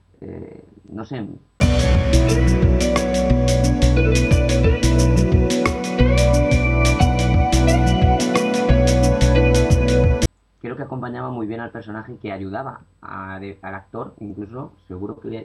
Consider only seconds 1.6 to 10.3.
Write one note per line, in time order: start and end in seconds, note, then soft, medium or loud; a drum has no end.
1.61 2.02 B1 loud
1.61 10.26 A3 medium
1.61 1.78 B3 medium
1.61 10.26 D4 medium
1.61 10.26 B4 loud
1.61 1.78 D5 medium
1.61 kick loud
1.61 crash loud
1.61 impact medium
1.61 shaker medium
1.79 2.30 C#5 medium
1.79 open hi-hat soft
1.79 shaker soft
1.95 kick loud
2.13 2.53 B1 medium
2.13 2.28 E4 loud
2.13 open hi-hat medium
2.13 shaker medium
2.28 2.77 B4 medium
2.28 shaker medium
2.47 2.61 F#3 loud
2.47 shaker soft
2.62 2.74 B1 medium
2.62 kick loud
2.80 2.89 B3 medium
2.80 2.95 D5 medium
2.80 open hi-hat medium
2.80 shaker medium
2.96 3.96 C#5 medium
2.96 cross-stick medium
2.96 shaker medium
3.14 open hi-hat soft
3.14 shaker soft
3.30 3.71 B1 medium
3.30 3.62 B3 loud
3.48 open hi-hat medium
3.48 shaker medium
3.63 3.81 D4 medium
3.63 shaker medium
3.82 4.22 B1 medium
3.82 open hi-hat soft
3.82 shaker soft
3.97 4.14 E4 medium
3.97 4.05 B4 medium
4.05 4.11 A4 medium
4.12 4.31 B4 medium
4.12 open hi-hat medium
4.16 shaker medium
4.31 4.72 B1 loud
4.31 4.48 B3 medium
4.31 4.48 D5 loud
4.31 kick loud
4.31 shaker medium
4.49 4.54 C#5 medium
4.49 open hi-hat soft
4.49 shaker soft
4.64 6.03 B4 loud
4.64 kick loud
4.83 5.23 B1 loud
4.83 4.97 E4 loud
4.83 open hi-hat medium
4.83 shaker medium
4.99 shaker medium
5.17 5.31 F#3 loud
5.17 shaker soft
5.32 5.43 B1 loud
5.32 kick loud
5.50 5.59 B3 loud
5.50 open hi-hat medium
5.50 shaker medium
5.66 kick medium
5.66 cross-stick medium
5.66 shaker medium
5.84 open hi-hat soft
5.84 shaker soft
5.99 6.41 B1 medium
5.99 6.31 B3 loud
5.99 7.03 D5 loud
6.18 open hi-hat medium
6.18 shaker medium
6.33 6.50 D4 medium
6.33 shaker medium
6.51 6.91 B1 medium
6.51 kick medium
6.51 open hi-hat soft
6.51 shaker soft
6.67 6.84 E4 medium
6.85 open hi-hat medium
6.85 shaker medium
7.00 7.42 B1 loud
7.00 7.18 B3 medium
7.00 7.64 F#5 loud
7.00 kick loud
7.00 shaker medium
7.19 open hi-hat soft
7.19 shaker soft
7.34 kick loud
7.52 7.93 B1 loud
7.52 7.67 E4 loud
7.52 open hi-hat medium
7.52 shaker medium
7.67 8.31 F#5 loud
7.67 shaker medium
7.86 8.01 F#3 loud
7.86 shaker soft
8.02 8.13 B1 loud
8.02 kick loud
8.20 8.29 B3 loud
8.20 open hi-hat medium
8.20 shaker medium
8.35 8.70 B4 loud
8.35 cross-stick medium
8.35 shaker medium
8.54 open hi-hat soft
8.54 shaker soft
8.69 9.10 B1 medium
8.69 9.01 B3 loud
8.69 9.32 C#5 loud
8.87 open hi-hat medium
8.87 shaker medium
9.03 9.20 D4 medium
9.03 shaker medium
9.21 9.61 B1 medium
9.21 open hi-hat soft
9.21 shaker soft
9.36 9.54 E4 medium
9.36 10.26 B4 loud
9.55 open hi-hat medium
9.55 shaker medium
9.70 10.11 B1 loud
9.70 9.87 B3 medium
9.70 kick loud
9.70 shaker medium
9.88 open hi-hat soft
9.88 shaker soft
10.04 kick loud
10.22 10.26 B1 medium
10.22 10.26 E4 loud
10.22 open hi-hat medium
10.22 shaker medium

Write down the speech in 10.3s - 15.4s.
creo que acompañaba muy bien al personaje que ayudaba a- al actor, incluso, seguro que